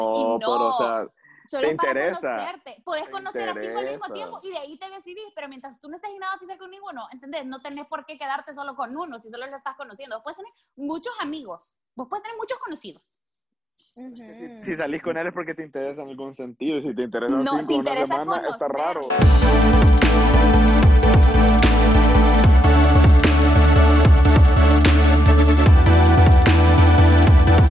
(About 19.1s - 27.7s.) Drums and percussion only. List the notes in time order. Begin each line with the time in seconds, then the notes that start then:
19.22 kick, closed hi-hat, crash
19.42 closed hi-hat
19.62 closed hi-hat
19.82 kick, closed hi-hat
19.88 closed hi-hat
19.93 closed hi-hat
19.98 closed hi-hat
20.02 snare, closed hi-hat
20.22 closed hi-hat
20.42 closed hi-hat
20.63 open hi-hat
20.68 closed hi-hat
20.74 closed hi-hat
20.78 closed hi-hat
20.83 kick, closed hi-hat
21.03 closed hi-hat
21.14 kick
21.23 closed hi-hat
21.43 closed hi-hat
21.49 closed hi-hat
21.54 closed hi-hat
21.59 closed hi-hat
21.63 snare, closed hi-hat
21.83 closed hi-hat
22.04 closed hi-hat
22.24 open hi-hat
22.29 closed hi-hat
22.35 closed hi-hat
22.39 closed hi-hat
22.44 kick, closed hi-hat
22.64 closed hi-hat
22.84 closed hi-hat
23.04 kick, closed hi-hat
23.10 closed hi-hat
23.15 closed hi-hat
23.20 closed hi-hat
23.24 snare, closed hi-hat
23.44 closed hi-hat
23.65 closed hi-hat
23.85 open hi-hat
23.90 closed hi-hat
23.96 closed hi-hat
24.00 closed hi-hat
24.05 kick, closed hi-hat
24.25 closed hi-hat
24.36 kick
24.45 closed hi-hat
24.65 closed hi-hat
24.71 closed hi-hat
24.76 closed hi-hat
24.81 closed hi-hat
24.85 snare, closed hi-hat
25.06 closed hi-hat
25.26 closed hi-hat
25.46 open hi-hat
25.51 closed hi-hat
25.57 closed hi-hat
25.61 closed hi-hat
25.66 kick, closed hi-hat
25.86 closed hi-hat
26.06 closed hi-hat
26.26 kick, closed hi-hat
26.32 closed hi-hat
26.37 closed hi-hat
26.42 closed hi-hat
26.47 snare, closed hi-hat
26.67 closed hi-hat
26.87 closed hi-hat
27.07 open hi-hat
27.12 closed hi-hat
27.18 closed hi-hat
27.22 closed hi-hat
27.27 kick, closed hi-hat
27.47 closed hi-hat
27.58 kick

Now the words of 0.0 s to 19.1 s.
Y No, pero o sea, Solo te para interesa, conocerte. Puedes te conocer a cinco al mismo interesa. tiempo y de ahí te decidís, pero mientras tú no estés en nada oficial con ninguno, ¿entendés? No tenés por qué quedarte solo con uno si solo lo estás conociendo. Vos puedes tener muchos amigos, vos puedes tener muchos conocidos. Ujú. si, si salís con él es porque te interesa en algún sentido. Y si te interesan No, cinco te en una interesa semana, está raro.